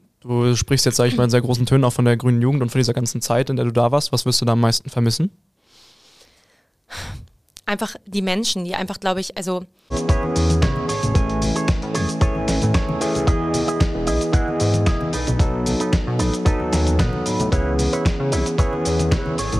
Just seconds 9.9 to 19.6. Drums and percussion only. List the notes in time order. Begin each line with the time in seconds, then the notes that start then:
9.97 closed hi-hat, shaker
10.09 kick, closed hi-hat, shaker
10.23 high conga
10.36 open hi-hat, shaker
10.49 closed hi-hat, muted conga, high conga, shaker
10.62 kick, snare, closed hi-hat, shaker
10.76 high conga, low conga
10.89 open hi-hat, shaker
11.03 closed hi-hat, muted conga, low conga, shaker
11.15 kick, closed hi-hat, shaker
11.30 closed hi-hat
11.42 open hi-hat, muted conga, low conga, shaker
11.56 closed hi-hat, shaker
11.68 kick, snare, closed hi-hat, shaker
11.82 closed hi-hat
11.95 open hi-hat, shaker
12.09 closed hi-hat, shaker
12.21 kick, closed hi-hat, shaker
12.35 high conga
12.48 snare, open hi-hat, shaker
12.62 closed hi-hat, high conga, shaker
12.74 kick, snare, closed hi-hat, shaker
12.89 high conga, low conga
13.01 open hi-hat, shaker
13.15 closed hi-hat, muted conga, low conga, shaker
13.27 kick, closed hi-hat, shaker
13.54 open hi-hat, low conga, shaker
13.68 closed hi-hat, shaker
13.80 kick, snare, closed hi-hat, shaker
14.07 open hi-hat, shaker
14.21 closed hi-hat, shaker
14.33 kick, closed hi-hat, shaker
14.48 high conga
14.60 open hi-hat, shaker
14.73 closed hi-hat, muted conga, high conga, shaker
14.86 kick, snare, closed hi-hat, shaker
15.01 high conga, low conga
15.13 open hi-hat, shaker
15.27 closed hi-hat, muted conga, low conga, shaker
15.39 kick, closed hi-hat, shaker
15.66 open hi-hat, muted conga, low conga, shaker
15.80 closed hi-hat, shaker
15.93 kick, snare, closed hi-hat, shaker
16.19 open hi-hat, shaker
16.33 closed hi-hat, shaker
16.46 kick, closed hi-hat, shaker
16.60 high conga
16.73 snare, open hi-hat, shaker
16.87 closed hi-hat, high conga, shaker
16.99 kick, snare, closed hi-hat, shaker
17.13 high conga, low conga
17.26 open hi-hat, shaker
17.39 closed hi-hat, muted conga, low conga, shaker
17.52 kick, closed hi-hat, shaker
17.79 open hi-hat, low conga, shaker
17.93 closed hi-hat, shaker
18.05 kick, snare, closed hi-hat, shaker
18.32 open hi-hat, shaker
18.46 closed hi-hat, shaker
18.58 kick, closed hi-hat, shaker
18.73 high conga
18.85 open hi-hat, shaker
18.99 closed hi-hat, muted conga, high conga, shaker
19.11 kick, snare, closed hi-hat, shaker
19.26 high conga, low conga
19.38 open hi-hat, shaker
19.52 closed hi-hat, muted conga, low conga, shaker